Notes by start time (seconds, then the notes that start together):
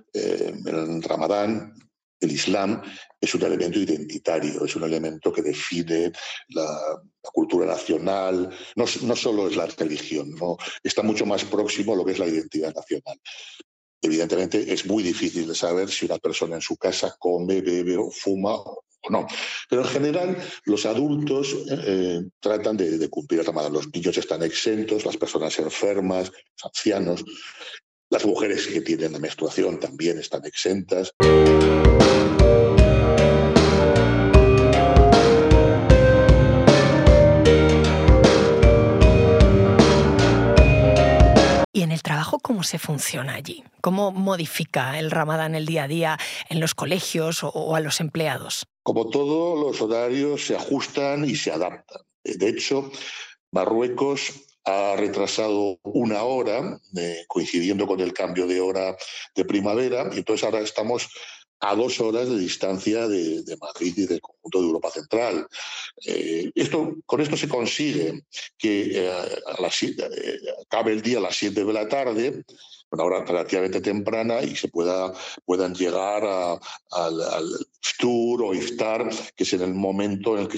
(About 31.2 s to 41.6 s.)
Already playing: G3 D#4
31.20 D#2 D#3 G4 A#4, ride
31.45 A#3, ride
31.61 G3, ride
31.84 A#3 C5, kick
32.00 G3, snare, ride
32.39 A#3 D5, kick, ride
32.63 G3
32.77 C2 D#5, kick, ride
33.02 A#3
33.17 D2 G3 D5, ride
33.41 A#3
33.56 D#2 G3, snare, ride
33.79 D4
33.95 A#1 A#3, ride
34.20 G3
34.34 C#2 C#3 G4 D#5, kick, ride
34.58 C4, ride
34.73 F3 F5, ride
34.97 C4 G#4, kick
35.12 F3 A#4, snare, ride
35.36 D#4
35.51 C4 D#5, kick, ride
35.75 F3
35.90 C2 C5, kick, ride
36.14 C4
36.29 C#2 F3, kick, ride
36.52 C4
36.67 C#3 F3 C#5 D5, snare, ride
36.92 D#4
37.06 D#2 D#3 C5, kick, snare, ride
37.31 G3
37.45 D#2 D#3 A#4, ride
37.69 A#3, ride
37.84 G3, ride
38.07 A#3 C5, kick
38.24 G3, snare, ride
38.62 A#3 D5, kick, ride
38.87 G3
39.01 F2 D#5, kick, ride
39.26 A#3
39.40 G2 G3 D5, kick, ride
39.65 A#3
39.79 D2 G3, snare, ride
40.05 D4
40.18 A#1 A#3, snare, ride
40.43 G3
40.57 C#2 C#3 D#5, kick, ride
40.83 C4
40.96 F3 D#5 F5, ride
41.20 kick
41.36 F3 C#5, snare, ride
41.59 D#4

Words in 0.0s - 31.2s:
eh, en Ramadán, el Islam es un elemento identitario, es un elemento que define la, cultura nacional, no, solo es la religión, está mucho más próximo a lo que es la identidad nacional. Evidentemente es muy difícil de saber si una persona en su casa come, bebe o fuma o no. Pero en general los adultos eh, tratan de, cumplir ramadán. Los niños están exentos, las personas enfermas, los ancianos. Las mujeres que tienen la menstruación también están exentas.